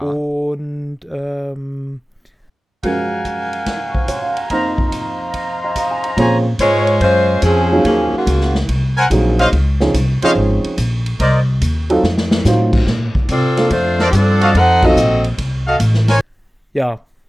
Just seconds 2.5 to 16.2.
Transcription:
2.83 F#2 F3 F#3 G#3 A#4 F5 F#5 G#5, kick, ride
3.25 kick, hi-hat pedal, ride
3.53 ride
3.66 kick, snare, ride
3.88 C#6
3.94 C5, kick
4.08 C#5 C6, kick, hi-hat pedal, ride
4.22 F5
4.30 A#5
4.36 F#5, ride
4.50 F2 F3 A#3 D#4 C5 D#5 F5 A#5, kick, ride
4.78 kick
4.92 kick, hi-hat pedal, ride
5.34 kick, ride
5.61 D#5 F5 G#5 C6
5.75 F5 D#6, kick, hi-hat pedal, ride
5.89 F5 G#5
6.04 G#5 A#5, ride
6.17 A#2 F3 A#3 C4 C#4 G#4 C5 C#5 G#5 A#5, kick, ride
6.59 G#2 G#3 F4 C5 C#5, kick, hi-hat pedal, ride
6.87 ride
7.01 F#2 G#3 C#4 F4 C5, kick, ride
7.42 F2 F3 C4 C#4 G#4, kick, hi-hat pedal, ride
7.72 F#3 A#3 C#4 D#4 F4
7.84 D#2 F3 A#3 C#4 G#4, kick, ride
8.13 C#3 A#3 F4 F#4, muted upright bass stroke
8.26 C#2, kick, hi-hat pedal, ride
8.41 snare
8.55 snare
8.68 C2, kick, ride
8.97 A#4 C5 F#5 G#5
9.10 A#1 F#3 A#3 C4 D#4 G#4, kick, hi-hat pedal, ride
9.39 C5 C#5 D#5 F5, ride
9.52 C#2, kick, ride
9.80 F3 C4 C#4 D#4 G#4, snare
9.94 C2, kick, hi-hat pedal, ride
10.22 F3 C4 C#4 D#4 G#4 C5 C#5 D#5 F5, muted upright bass stroke, ride
10.36 G#1, kick
10.64 muted upright bass stroke, ride
10.77 A#1, kick, hi-hat pedal, ride
11.06 ride
11.19 C2 A#4 C5 D5 D#5, kick, ride
11.61 D#2, kick, hi-hat pedal, ride
11.90 F#3 C4 D#4 F4 A4, ride
12.03 F2, snare
12.17 snare
12.31 snare
12.45 A2 F#3 C4 D#4 F4 C5, snare, hi-hat pedal
12.73 kick, crash
12.87 A#2, kick, snare
13.15 muted upright bass stroke, kick
13.29 C3 C4 F4 A4 D5, kick, hi-hat pedal, ride
13.57 A#3 C4 D4 F4 A4, snare, ride
13.71 F2 A3 D4 F4 C5, kick, ride
13.99 A4 A#4 C5 D5, snare
14.10 G2 G4, kick, hi-hat pedal, ride
14.15 F3 C4 D4 A4
14.41 F#4 A4 D#5 F5, ride
14.55 F2 D#4 A4 C5 F#5, kick, ride
14.82 F#3 C4 D#4 F4 F#4 A4 D#5, kick, crash
14.96 A#1, hi-hat pedal
15.24 ride
15.38 C2, kick, ride
15.66 F#4 A4 D#5 F5
15.80 A1, kick, hi-hat pedal, ride
15.94 snare
16.08 A#4 C5 C#5 G#5, snare, ride

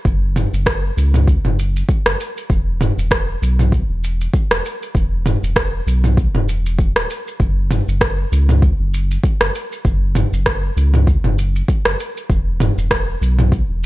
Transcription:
0.05 F#1, kick, shaker
0.36 mid tom, shaker
0.53 F#1, shaker
0.66 kick, cross-stick, shaker
0.97 C#2, shaker
1.14 mid tom, shaker
1.28 kick, shaker
1.45 F#1, mid tom
1.59 shaker
1.76 shaker
1.89 kick, shaker
2.06 F#1, cross-stick
2.20 shaker
2.38 shaker
2.50 E1, kick, shaker
2.81 mid tom, shaker
2.98 E1, shaker
3.11 kick, cross-stick, shaker
3.42 B1, shaker
3.59 mid tom, shaker
3.72 kick, shaker
3.90 E1
4.04 shaker
4.21 shaker
4.34 kick, shaker
4.51 E1, cross-stick
4.66 shaker
4.83 shaker
4.95 E1, kick, shaker
5.26 mid tom, shaker
5.43 E1, shaker
5.56 kick, cross-stick, shaker
5.87 B1, shaker
6.04 mid tom, shaker
6.17 kick, shaker
6.35 E1, mid tom
6.49 shaker
6.66 shaker
6.79 kick, shaker
6.96 D1, cross-stick
7.10 shaker
7.28 shaker
7.40 F#1, kick, shaker
7.71 mid tom, shaker
7.88 F#1, shaker
8.01 kick, cross-stick, shaker
8.32 C#2, shaker
8.49 mid tom, shaker
8.62 kick, shaker
8.80 F#1
8.94 shaker
9.11 shaker
9.24 kick, shaker
9.41 F#1, cross-stick
9.55 shaker
9.72 shaker
9.85 F#1, kick, shaker
10.15 mid tom, shaker
10.33 F#1, shaker
10.46 kick, cross-stick, shaker
10.77 C#2, shaker
10.94 mid tom, shaker
11.07 kick, shaker
11.24 F#1, mid tom
11.39 shaker
11.56 shaker
11.68 kick, shaker
11.85 F#1, cross-stick
12.00 shaker
12.17 shaker
12.30 E1, kick, shaker
12.60 mid tom, shaker
12.77 E1, shaker
12.91 kick, cross-stick, shaker
13.21 B1, shaker
13.39 mid tom, shaker
13.52 kick, shaker
13.70 E1

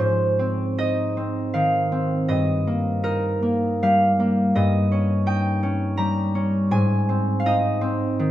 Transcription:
0.00 G#2 C5
0.39 C4
0.78 D#4 D#5
1.17 C4
1.54 D#3 F5
1.92 C4
2.28 G2 D#5
2.67 A#3
3.03 D#4 A#4
3.42 A#3
3.83 G3 F5
4.20 A#3
4.55 G2 D#5
4.92 C#4
5.26 D#4 G5
5.63 C#4
5.97 G3 A#5
6.35 C#4
6.71 G#2 G#5
7.09 C4
7.40 F5
7.46 D#4 D#5
7.81 C4
8.19 D#3

